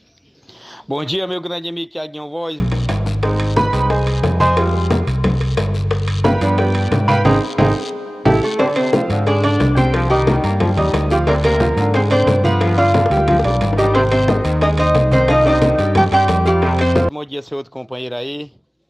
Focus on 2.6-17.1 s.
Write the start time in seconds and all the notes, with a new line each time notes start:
Already playing: B1
2.72 low bongo, high conga, high timbale
2.89 G#1, low bongo, high conga, high timbale, low timbale, short guiro
3.06 low bongo, high conga, short guiro
3.22 G#3 C4 D#4, high bongo, high conga, high timbale, long guiro
3.40 high conga, high timbale
3.56 B4 B5, high bongo, high conga, low timbale, short guiro
3.73 C2 G#3 C4 D#4, high timbale, short guiro
3.90 G#4 C5 D#5 G#5, high bongo, high conga, high timbale, long guiro
4.07 high conga, high timbale
4.23 F2, high bongo, low bongo, high conga, high timbale, low timbale, short guiro
4.40 C5 D#5 G#5 C6, high conga, short guiro
4.57 G3 G#3 F4, high bongo, high conga, high timbale, long guiro
4.74 high bongo, high conga
4.91 high bongo, high conga, high timbale, low timbale, short guiro
5.07 C2, high conga, high timbale, short guiro
5.24 high bongo, high conga, low conga, high timbale, long guiro
5.41 high bongo, high conga, high timbale
5.57 G1, high bongo, low bongo, high conga, high timbale, low timbale, short guiro
5.74 high bongo, high conga, short guiro
5.91 high bongo, high conga, high timbale, long guiro
6.08 high conga, high timbale
6.24 B4 F5 G5 B5, high bongo, high conga, low timbale, short guiro
6.41 G2 F3 B3 D4, high timbale, short guiro
6.58 G4 B4 D5 G5, high bongo, high conga, high timbale, long guiro
6.75 high conga, high timbale
6.91 G#2, high bongo, low bongo, high conga, high timbale, low timbale, short guiro
7.08 B4 F5 G5 B5, high conga, short guiro
7.24 G#1 C4 D#4 G#4, low bongo, high conga, high timbale, long guiro
7.58 G#1 C4 D#4 G#4, low bongo, high conga, high timbale, long guiro
8.25 A1 E4 G4 A4, low bongo, high conga, high timbale, long guiro
8.43 A3 A4
8.59 C3 D3 C4 D4 C5 D5, high bongo, high conga, high timbale, long guiro
8.76 C3 C4 C5, high conga, high timbale
8.93 F3 F4 F5, high bongo, high conga, low timbale, short guiro
9.09 G#2 D3, high timbale, short guiro
9.26 G#3 D4 G#4 D5 G#5, high bongo, high conga, high timbale, long guiro
9.43 D4 D5 D6, high conga, high timbale
9.59 C2, high bongo, low bongo, high conga, high timbale, low timbale, short guiro
9.76 G3 C4 G4 C5 G5, high conga, short guiro
9.93 F3, high bongo, high conga, high timbale, long guiro
10.10 D#3 G3 D#4 G4 D#5, high bongo, high conga
10.27 D#3, high bongo, high conga, high timbale, low timbale, short guiro
10.43 G2 A#3 A#4 A#5, high conga, high timbale, short guiro
10.60 F3, high bongo, high conga, low conga, high timbale, long guiro
10.76 D#2 G3 D#4 D#5 D#6, high bongo, high conga, low conga, high timbale
10.93 D2, high bongo, low bongo, high conga, high timbale, low timbale, short guiro
11.10 F3 G3 F4 G4 F5, high bongo, high conga, short guiro
11.27 C3 D3 A#3 D4 A#4 D5, high bongo, high conga, high timbale, long guiro
11.44 C3 A#3 A#4, high conga, high timbale
11.60 F3 F4 F5, high bongo, high conga, low timbale, short guiro
11.77 G#2 D3, high timbale, short guiro
11.94 G#3 C4 G#4 C5 G#5, high bongo, high conga, high timbale, long guiro
12.11 C4 D4 C5 D5 D6, high conga, high timbale
12.27 G2, high bongo, low bongo, high conga, high timbale, low timbale, short guiro
12.44 F3 B3 F4 B4 F5, high conga, short guiro
12.61 F3, high bongo, high conga, high timbale, long guiro
12.77 D3 D4 F4 D5 F5, high bongo, high conga
12.94 D3, high bongo, high conga, high timbale, low timbale, short guiro
13.06 high bongo
13.10 D2 G3 G4 G5, high conga, high timbale, short guiro
13.17 low bongo
13.28 F3, high bongo, high conga, low conga, high timbale, long guiro
13.39 high bongo
13.44 B1 G3 D4 D5 D6, high conga, high timbale
13.50 low bongo
13.60 G#1, low bongo, high conga, high timbale, low timbale, short guiro
13.73 low bongo
13.78 D#3 G3 D#4 G4 D#5, high conga, short guiro
13.84 low bongo
13.94 C3 C4 C5, high bongo, high conga, high timbale, long guiro
14.12 C3 C4 C5, high conga, high timbale
14.28 D#3 D#4 D#5, high bongo, high conga, low timbale, short guiro
14.44 D#2 D#3, high timbale, short guiro
14.61 G#3 D#4 G#4 D#5 G#5, high bongo, high conga, high timbale, long guiro
14.78 C4 D#4 C5 D#5 C6, high conga, high timbale
14.94 C2, high bongo, low bongo, high conga, high timbale, low timbale, short guiro
15.12 D#3 C4 D#4 C5 D#5, high conga, short guiro
15.28 F3 D#4 D#5, high bongo, high conga, high timbale, long guiro
15.45 C3 C4 D#4 C5 D#5, high bongo, high conga
15.61 D#3, high bongo, high conga, high timbale, low timbale, short guiro
15.79 G2 G3 G4 D5 G5, high conga, high timbale, short guiro
15.95 F3 G4 G5, high bongo, high conga, low conga, high timbale, long guiro
16.11 G2 G3 C4 G4 C5 G5 C6, high bongo, high timbale
16.28 F2, high bongo, low bongo, high conga, high timbale, low timbale, short guiro
16.45 F3 G3 F4 G4 F5, high bongo, high conga, short guiro
16.62 C3 C4 C5, high bongo, high conga, high timbale, long guiro
16.79 C3 C4 C5, high conga, high timbale
16.95 F3 F4 F5, high bongo, high conga, low timbale, short guiro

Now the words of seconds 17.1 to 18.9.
Bom dia, seu outro companheiro aí.